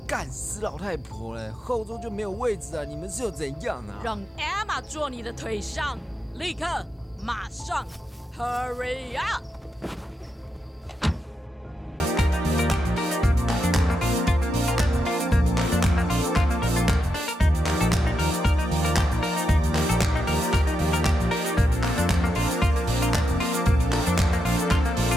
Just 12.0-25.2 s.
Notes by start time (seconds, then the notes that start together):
Already playing: F3 A#3 D#4 G4 D5 G5 A#5 D6
12.07 closed hi-hat, shaker
12.18 A#4, kick, clap, closed hi-hat, shaker
12.32 D#4, closed hi-hat, shaker
12.45 D#2, open hi-hat
12.58 A#4, closed hi-hat, shaker
12.71 G4, kick, clap, closed hi-hat, shaker
12.85 A#1, closed hi-hat, shaker
12.96 A#4, open hi-hat
13.11 D#4, closed hi-hat, shaker
13.22 A#1 F3 A#3 C4 D4 A4 A5 D6, kick, closed hi-hat, shaker
13.37 closed hi-hat, shaker
13.49 A#2, clap, open hi-hat
13.63 F2 D4, closed hi-hat, shaker
13.75 kick, clap, closed hi-hat, shaker
13.90 A#3, shaker
14.00 A#1 F3 A#3 C4 D4 F4 A#4, open hi-hat
14.16 closed hi-hat, shaker
14.27 F4, kick, closed hi-hat, shaker
14.42 A#3, closed hi-hat, shaker
14.54 A#1, open hi-hat
14.68 F4, closed hi-hat, shaker
14.79 D4, kick, clap, closed hi-hat, shaker
14.93 F1, closed hi-hat, shaker
15.05 F4, open hi-hat
15.20 A#3, closed hi-hat, shaker
15.31 A#1 F3 A#3 C4 D4 A4, kick, closed hi-hat, shaker
15.46 closed hi-hat, shaker
15.58 A#2, clap, open hi-hat
15.72 F2 D4, closed hi-hat, shaker
15.84 kick, clap, closed hi-hat, shaker
15.98 A#3, shaker
16.10 A#1 F3 A#3 C4 D4 F4 A4, open hi-hat
16.24 closed hi-hat, shaker
16.36 F4, kick, clap, closed hi-hat, shaker
16.50 A#3, closed hi-hat, shaker
16.62 A#1 F3 A#3 C4 D4 A4 A#4, open hi-hat
16.76 F4, closed hi-hat, shaker
16.88 A#3, kick, clap, closed hi-hat, shaker
17.03 F1, closed hi-hat, shaker
17.14 D4, open hi-hat
17.28 A#4, closed hi-hat, shaker
17.40 D#2 F3 A#3 D#4 G4 D5 G5 A#5 D6, kick, closed hi-hat, shaker
17.55 closed hi-hat, shaker
17.66 D#3, clap, open hi-hat
17.81 A#1 A4, closed hi-hat, shaker
17.92 kick, clap, closed hi-hat, shaker
18.07 D#4, shaker
18.18 D#2 F3 A#3 D#4 A#4 D5, open hi-hat
18.34 closed hi-hat, shaker
18.45 A#4, kick, closed hi-hat, shaker
18.58 D#4, closed hi-hat, shaker
18.71 D#2, open hi-hat
18.85 A#4, closed hi-hat, shaker
18.97 G4, kick, clap, closed hi-hat, shaker
19.12 A#1, closed hi-hat, shaker
19.23 A#4, open hi-hat
19.37 D#4, closed hi-hat, shaker
19.48 D#2 F3 A#3 D#4 G4 D5, kick, closed hi-hat, shaker
19.64 closed hi-hat, shaker
19.75 D#3, clap, open hi-hat
19.89 A#1 A4, closed hi-hat, shaker
20.01 kick, clap, closed hi-hat, shaker
20.16 D#4, shaker
20.27 D#2 F3 A#3 D#4 G4 A#4 D5, open hi-hat
20.41 closed hi-hat, shaker
20.53 A#4, kick, clap, closed hi-hat, shaker
20.67 D#4, closed hi-hat, shaker
20.79 D#2, open hi-hat
20.93 A#4, closed hi-hat, shaker
21.05 G4, kick, clap, closed hi-hat, shaker
21.20 A#1, closed hi-hat, shaker
21.31 A#4, open hi-hat
21.45 D#4, closed hi-hat, shaker
21.57 A#1 F3 A#3 C4 D4 A4 A5 D6, kick, closed hi-hat, shaker
21.72 closed hi-hat, shaker
21.83 A#2, clap, open hi-hat
21.98 F2 D4, closed hi-hat, shaker
22.10 kick, clap, closed hi-hat, shaker
22.24 A#3, shaker
22.35 A#1 F3 A#3 C4 D4 F4 A#4, open hi-hat
22.51 closed hi-hat, shaker
22.62 F4, kick, closed hi-hat, shaker
22.76 A#3, closed hi-hat, shaker
22.87 A#1, open hi-hat
23.02 F4, closed hi-hat, shaker
23.14 D4, kick, clap, closed hi-hat, shaker
23.28 F1, closed hi-hat, shaker
23.40 F4, open hi-hat
23.54 A#3, closed hi-hat, shaker
23.66 A#1 F3 A#3 C4 D4 A4, kick, closed hi-hat, shaker
23.80 closed hi-hat, shaker
23.93 A#2, clap, open hi-hat
24.06 F2 D4, closed hi-hat, shaker
24.18 kick, clap, closed hi-hat, shaker
24.33 A#3, closed hi-hat, shaker
24.44 A#1 F3 A#3 C4 D4 F4 A4, open hi-hat
24.59 closed hi-hat, shaker
24.70 F4, kick, clap, closed hi-hat, shaker
24.85 A#3, closed hi-hat, shaker
24.97 A#1, open hi-hat
25.11 F4, closed hi-hat, shaker